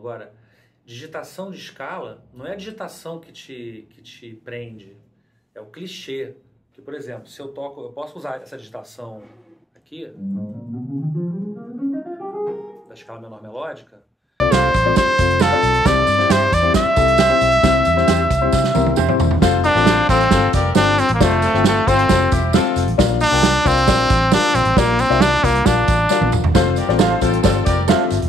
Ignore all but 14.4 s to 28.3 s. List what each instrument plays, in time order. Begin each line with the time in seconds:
Already playing: trumpet D5
14.40 upright piano C4 F4 A4 D5
14.51 fingered electric bass C2, clean electric guitar A4 C5 F5, trumpet C5, snare, closed hi-hat, tambourine
14.74 fingered electric bass A1, kick, closed hi-hat, tambourine
14.85 upright piano C4 F4 A4 D5
14.96 trumpet C5, kick, snare, closed hi-hat, tambourine
15.08 muted fingered electric bass stroke
15.18 fingered electric bass F1, upright piano C4 F4 A4 C5, kick, closed hi-hat, tambourine
15.30 closed hi-hat
15.40 clean electric guitar A4 C5 F5, trumpet A4, snare, closed hi-hat, tambourine
15.52 upright piano C4 F4 A4 D5
15.63 fingered electric bass B1, closed hi-hat, tambourine
15.74 closed hi-hat
15.85 fingered electric bass C2, upright piano C3 C4 E4 G4 C5, trumpet D5, kick, snare, closed hi-hat, tambourine
16.07 fingered electric bass G2, closed hi-hat, tambourine
16.18 upright piano C4 E4 G4 C5, snare
16.30 fingered electric bass G2, clean electric guitar G4 C5 E5, trumpet C5, snare, closed hi-hat, tambourine
16.52 fingered electric bass E2, trumpet D5, kick, closed hi-hat, tambourine
16.62 upright piano C4 E4 G4 C5
16.74 trumpet E5, kick, snare, closed hi-hat, tambourine
16.86 muted fingered electric bass stroke
16.96 fingered electric bass C2, upright piano C4 E4 G4 A4, kick, closed hi-hat, tambourine
17.08 closed hi-hat
17.18 clean electric guitar G4 C5 E5, snare, closed hi-hat, tambourine
17.29 upright piano C4 E4 G4 C5
17.41 fingered electric bass B1, closed hi-hat, tambourine
17.52 closed hi-hat
17.63 fingered electric bass C2, upright piano C3 C4 E4 G4 C5, kick, snare, closed hi-hat, tambourine
17.85 fingered electric bass E2, closed hi-hat, tambourine
17.96 upright piano C4 E4 G4 C5, snare
18.08 fingered electric bass E2, clean electric guitar G4 C5 E5, snare, closed hi-hat, tambourine
18.31 fingered electric bass C2, kick, closed hi-hat, tambourine
18.41 upright piano C4 E4 G4 C5
18.52 fingered electric bass C3, kick, snare, tambourine
18.64 snare
18.74 fingered electric bass C2, upright piano C4 E4 G4 A#4, high tom, tambourine
18.86 high tom
18.96 fingered electric bass E2, clean electric guitar G4 C5 E5, mid tom, tambourine
19.08 upright piano C4 E4 G4 C5, mid tom
19.19 fingered electric bass E1, floor tom, tambourine
19.31 floor tom
19.41 fingered electric bass F1, upright piano C4 F4 A4 C5 F5, horn section F4 A4 C5, kick, snare, tambourine
19.64 trumpet D4, horn section G4 A#4 D5, closed hi-hat, tambourine
19.75 fingered electric bass A1, upright piano C4 F4 A4 C5 F5, snare
19.86 horn section F4 A4 C5, snare, tambourine
20.09 fingered electric bass A1, upright piano C4 F4 A4 C5 F5, horn section C4 F4 A4, trumpet C4, kick, closed hi-hat, tambourine
20.20 closed hi-hat
20.31 fingered electric bass G1, upright piano C4 F4 A4 C5 F5, horn section C4 F4 A4, kick, snare, tambourine
20.53 fingered electric bass F1, horn section G4 A#4 D5, kick, closed hi-hat, tambourine
20.75 fingered electric bass G1, upright piano C4 F4 A4 C5 G5, trumpet D4, snare, tambourine
20.98 trumpet C4, closed hi-hat, tambourine
21.09 fingered electric bass A1, closed hi-hat
21.14 trumpet A#3
21.20 fingered electric bass F1, trumpet A3, upright piano C4 F4 A4 C5 D5, horn section F4 A4 C5, kick, snare, tambourine
21.42 horn section C4 F4 A4, closed hi-hat, tambourine
21.53 fingered electric bass G1, upright piano C4 F4 A4 C5 G5, snare
21.64 trumpet A3, horn section C4 F4 A4, snare, tambourine
21.87 fingered electric bass G1, upright piano C4 F4 A4 C5 G5, trumpet C4, horn section F4 A4 C5, kick, closed hi-hat, tambourine
21.99 closed hi-hat
22.09 fingered electric bass F1, upright piano C4 F4 A4 C5 G5, horn section C4 F4 A4, kick, snare, tambourine
22.32 fingered electric bass E1, horn section C4 E4 G4, kick, closed hi-hat, tambourine
22.53 upright piano C4 F4 A4 C5 F5, horn section C4 F4 A4, snare, tambourine
22.76 fingered electric bass F1, closed hi-hat, tambourine
22.87 fingered electric bass A1, closed hi-hat
22.98 fingered electric bass A#1, upright piano A#2 D4 F4 A#4 D5 F5, kick, snare, tambourine
23.21 trumpet D4, closed hi-hat, tambourine
23.31 fingered electric bass C2, upright piano D4 F4 A#4 D5 G5, snare
23.43 snare, tambourine
23.65 fingered electric bass C2, trumpet C4, upright piano D4 F4 A#4 D5 F5, kick, closed hi-hat, tambourine
23.77 closed hi-hat
23.87 fingered electric bass A#1, upright piano D4 F4 A#4 D5 F5, kick, snare, tambourine
24.10 fingered electric bass A1, kick, closed hi-hat, tambourine
24.31 upright piano D4 F4 A#4 D5 F5, trumpet D4, snare, tambourine
24.54 fingered electric bass A#1, trumpet C4, closed hi-hat, tambourine
24.65 fingered electric bass A1, closed hi-hat
24.77 fingered electric bass A#1, upright piano A#2 D4 F4 A#4 D5 F5, trumpet A#3, kick, snare, tambourine
24.99 trumpet C4, closed hi-hat, tambourine
25.10 fingered electric bass C2, upright piano D4 F4 A#4 D5 E5, snare
25.21 trumpet D4, snare, tambourine
25.43 fingered electric bass C2, trumpet A#3, upright piano D4 F4 A#4 D5 F5, kick, closed hi-hat, tambourine
25.55 closed hi-hat
25.65 fingered electric bass A#1, upright piano D4 F4 A#4 D5 F5, trumpet D4, kick, snare, tambourine
25.88 fingered electric bass A1, kick, closed hi-hat, tambourine
26.09 upright piano D4 F4 A#4 D5 F5, snare, tambourine
26.21 fingered electric bass A#1, high tom
26.32 fingered electric bass D#1, mid tom, tambourine
26.44 fingered electric bass E1, floor tom
26.54 fingered electric bass F1, upright piano C4 F4 A4 C5 F5, horn section F4 A4 C5, kick, snare, tambourine
26.76 horn section G4 A#4 D5, closed hi-hat, tambourine
26.88 fingered electric bass A1, upright piano C4 F4 A4 C5 D5, snare
26.98 horn section F4 A4 C5, clean electric guitar A4 C5 F5, snare, tambourine
27.21 fingered electric bass A1, horn section C4 F4 A4, upright piano C4 F4 A4 C5 F5, kick, closed hi-hat, tambourine
27.33 closed hi-hat
27.43 fingered electric bass G1, horn section C4 F4 A4, upright piano C4 F4 A4 C5 D5, kick, snare, tambourine
27.66 fingered electric bass F1, horn section G4 A#4 D5, kick, closed hi-hat, tambourine
27.88 upright piano C4 F4 A4 C5 E5, clean electric guitar A4 C5 F5, snare, tambourine
28.10 fingered electric bass G1, closed hi-hat, tambourine
28.22 fingered electric bass E1, closed hi-hat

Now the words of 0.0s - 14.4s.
Agora, digitação de escala não é a digitação que te, que te prende, é o clichê. Que, por exemplo, se eu toco, eu posso usar essa digitação aqui, da escala menor melódica,